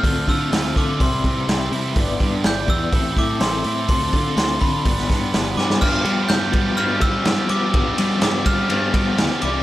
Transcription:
<<
  \new Staff \with { instrumentName = "Glockenspiel" } { \time 4/4 \key g \mixolydian \tempo 4 = 124 f'''8 e'''4 d'''8 c'''4. r8 | r4 g'''8 e'''4 d'''8 c'''4 | c'''4 c'''8 b''2 d'''8 | f'''4 g'''4 f'''8 e'''4 d'''8~ |
d'''4 d'''8 f'''2 d'''8 | }
  \new Staff \with { instrumentName = "Distorted electric guitar" } { \time 4/4 \key g \mixolydian <d a d' f'>8 <a d' f'>8 <d a d' f'>8 <a d' f'>8 <c e g c' e'>4 <e g c' e'>8 <g c' e'>8 | <g, d g b d' g'>8 <g b d' g'>8 <g b d' g'>8 <g b d' g'>8 <a, e c' e' a'>4 <e c' e' a'>8 <c' e' a'>8 | <d d' f' a'>8 <d' f' a'>8 <d d' f' a'>8 <d' f' a'>8 <g b d' b'>4 <g b d' b'>8 <b d' b'>8 | <g b d' g'>8 <g b d' g'>8 <g b d' g'>8 <g b d' g'>8 <g b d' g'>8 <g b d' g'>8 <g b d' g'>8 <g b d' g'>8 |
<g b d' g'>8 <g b d' g'>8 <g b d' g'>8 <g b d' g'>8 <g b d' g'>8 <g b d' g'>8 <g b d' g'>8 <c e g e' g'>8 | }
  \new Staff \with { instrumentName = "Clean electric guitar" } { \time 4/4 \key g \mixolydian <d a c' f' a'>8 <c' f' a'>8 <a c' f' a'>4 <c g c' e' g'>8 <c' e' g'>8 <c g c' e' g'>8 <c' e' g'>8 | <g b e' b' d''>8 <e' b' d''>8 <b e' b' d''>4 <a c' e' a'>8 <c' e' a'>8 <a c' e' a'>8 <c' e' a'>8 | <d a c' f' a'>8 <c' f' a'>8 <a c' f' a'>4 <g b d' g'>8 <b d' g'>8 <g b d' g'>8 <b d' g'>8 | <g, d f b f'>8 <g, d f b f'>8 <g, d f b f'>8 <g, d f b f'>8 <g, d f b f'>8 <g, d f b f'>8 <g, d f b f'>8 <g, d f b f'>8 |
<g, d f b f'>8 <g, d f b f'>8 <g, d f b f'>8 <g, d f b f'>8 <g, d f b f'>8 <g, d f b f'>8 <g, d f b f'>8 <c e g d' e'>8 | }
  \new Staff \with { instrumentName = "Picked electric bass" } { \clef bass \time 4/4 \key g \mixolydian d,8 d8 d,8 d8 c,8 c8 c,8 c8 | g,,8 g,8 g,,8 e,8 a,,8 a,8 a,,8 a,8 | d,8 d8 d,8 d8 g,,8 g,8 g,,8 g,8 | g,8 g8 g,8 g8 g,8 g8 g,16 r16 g8 |
g,8 g8 g,8 g8 g,8 g8 d,16 r16 c,8 | }
  \new DrumStaff \with { instrumentName = "Drums" } \drummode { \time 4/4 <hho bd>8 <hho bd>8 <hho sn>8 <hho bd>8 <hho bd>8 <hho bd>8 <hho sn>8 hho8 | <hho bd>8 <hho bd>8 <hho sn>8 <hho bd>8 <hho bd>8 <hho bd>8 <hho sn>8 hho8 | <hho bd>8 <hho bd>8 <hho sn>8 <hho bd>8 <hho bd>16 sn16 <hho bd sn>8 <hho sn>8 sn16 sn16 | <cymc bd>8 cymr8 <cymr sn>8 <bd cymr>8 cymr8 <bd cymr>8 <cymr sn>8 cymr8 |
<bd cymr>8 cymr8 <cymr sn>8 <bd cymr>8 cymr8 <bd cymr>8 <cymr sn>8 cymr8 | }
>>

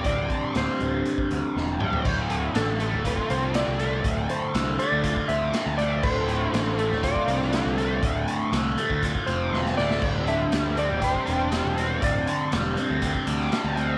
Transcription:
<<
  \new Staff \with { instrumentName = "Electric slide guitar" } { \time 4/4 \key d \minor \tempo 4 = 120 d''4 c''2~ c''8 r8 | r4 a'4 b'8 c''8 d''4 | r8 c''4 d''4 e''4 d''8 | c''2 d''2~ |
d''8 r2 c''4 d''8~ | d''8 e''4 d''8 c''2 | d''2~ d''8 r4. | }
  \new Staff \with { instrumentName = "Overdriven electric guitar" } { \clef bass \time 4/4 \key d \minor <g, d g c' d' g'>2.~ <g, d g c' d' g'>8 <g, d g c' d' g'>8 | d,8 a,8 d8 a8 f'8 c'8 d8 a8 | d,8 a,8 d8 a8 f'8 c'8 d8 a8 | d,8 a,8 d8 a8 f'8 c'8 d8 a8 |
d,8 a,8 d8 a8 f'8 c'8 d8 a8 | g,8 d8 g8 c'8 g'8 d'8 g8 c'8 | g,8 d8 g8 c'8 g'8 d'8 g8 c'8 | }
  \new Staff \with { instrumentName = "Picked electric bass" } { \clef bass \time 4/4 \key d \minor d,,8 r8 d,,16 r16 d,,8 r8 d,16 r16 e,,8 d,,8 | d,,4 a,,8. d,,8 r16 c,8. c,8. | d,,8 r8 c,8 r16 d,8 r16 d,8 r16 d,8. | d,,4 a,,8. d,,8 r16 c,8. c,8. |
d,,8 r8 c,8 r16 d,8 r16 f,,8 e,,8 d,,8 | d,,4 d,8. d,,8 r16 e,,8. e,,8. | d,,8 r8 e,,8 r16 d,8 r16 d,8 r16 d,8. | }
  \new DrumStaff \with { instrumentName = "Drums" } \drummode { \time 4/4 <hh bd>8 <hh bd>8 <hh sn>16 sn16 hh8 hh16 bd16 hh8 sn8 toml16 tomfh16 | <cymc bd>8 hh8 <hh sn>8 hh8 <hh bd>16 bd16 hh8 <hh sn>8 hh8 | <hh bd>8 hh8 <hh sn>8 hh8 <hh bd>16 bd16 hh8 <hh sn>8 hh8 | <cymc bd>8 hh8 <hh sn>8 hh16 sn16 <hh bd>16 bd16 hh16 sn16 <hh sn>8 hh8 |
<hh bd>8 hh8 <hh sn>8 hh16 bd16 <hh bd>16 bd16 hh8 sn16 sn16 sn16 sn16 | <cymc bd>8 hh8 <hh sn>8 hh8 <hh bd>16 bd16 hh8 <hh sn>8 hh8 | <hh bd>8 hh8 <hh sn>8 hh8 <hh bd>16 bd16 hh16 sn16 <hh sn>8 hh8 | }
>>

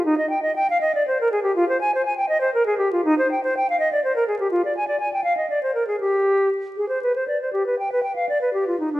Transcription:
\new Staff \with { instrumentName = "Flute" } { \time 12/8 \key g \phrygian \tempo 4. = 80 ees'16 ees''16 g''16 ees''16 g''16 f''16 ees''16 d''16 c''16 bes'16 aes'16 g'16 f'16 c''16 aes''16 c''16 aes''16 g''16 ees''16 c''16 bes'16 aes'16 g'16 f'16 | ees'16 c''16 g''16 c''16 g''16 f''16 ees''16 d''16 c''16 bes'16 aes'16 g'16 f'16 d''16 aes''16 d''16 aes''16 g''16 f''16 ees''16 d''16 c''16 bes'16 aes'16 | g'4. aes'16 c''16 b'16 c''16 d''16 c''16 g'16 b'16 g''16 b'16 g''16 f''16 d''16 b'16 g'16 f'16 ees'16 d'16 | }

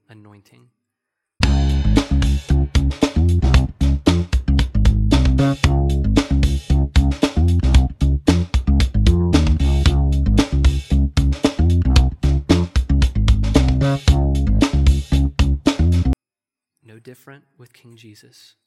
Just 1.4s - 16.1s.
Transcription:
<<
  \new Staff \with { instrumentName = "Fretless electric bass" } { \clef bass \time 4/4 \key des \major \tempo 4 = 114 des,8. aes,,16 r16 des,8 r16 des,16 r16 des,16 r8 f,8 c,16~ | c,16 r16 des,16 r16 f,16 r8 des,16 r16 aes,,8. c,8 des16 r16 | des,8. aes,,16 r16 des,8 r16 des,16 r16 des,16 r8 f,8 c,16~ | c,16 r16 des,16 r16 f,16 r8 des,16 r16 aes,,16 f,8 ees,8 des,8 |
des,8. aes,,16 r16 des,8 r16 des,16 r16 des,16 r8 f,8 c,16~ | c,16 r16 des,16 r16 f,16 r8 des,16 r16 aes,,8. c,8 des16 r16 | des,8. aes,,16 r16 des,8 r16 des,16 r16 des,16 r8 f,8 c,16 | }
  \new DrumStaff \with { instrumentName = "Drums" } \drummode { \time 4/4 <cymc bd>8 hh8 <hh sn>8 <hho bd>8 hh8 <hh bd>16 sn16 <hh sn>8 hh16 sn16 | <hh bd>8 <hh sn>8 <hh sn>8 <hh bd>8 <hh bd>8 <hh bd>8 <hh sn>16 bd16 <hho sn>8 | <hh bd>8 hh8 <hh sn>8 <hho bd>8 hh8 <hh bd>16 sn16 <hh sn>8 hh16 sn16 | <hh bd>8 hh8 <hh sn>8 <hh bd>8 <hh bd>8 <hh bd>8 <hh sn>16 bd16 hho8 |
<hh bd>8 hh8 <hh sn>8 <hho bd>8 hh8 <hh bd>16 sn16 <hh sn>8 hh8 | <hh bd>8 <hh sn>8 <hh sn>8 <hh bd>8 <hh bd>8 <hh bd>16 sn16 <hh sn>16 bd16 <hho sn>8 | <hh bd>8 hh8 <hh sn>8 <hho bd>8 hh8 <hh bd>8 <hh sn>8 <hh sn>8 | }
>>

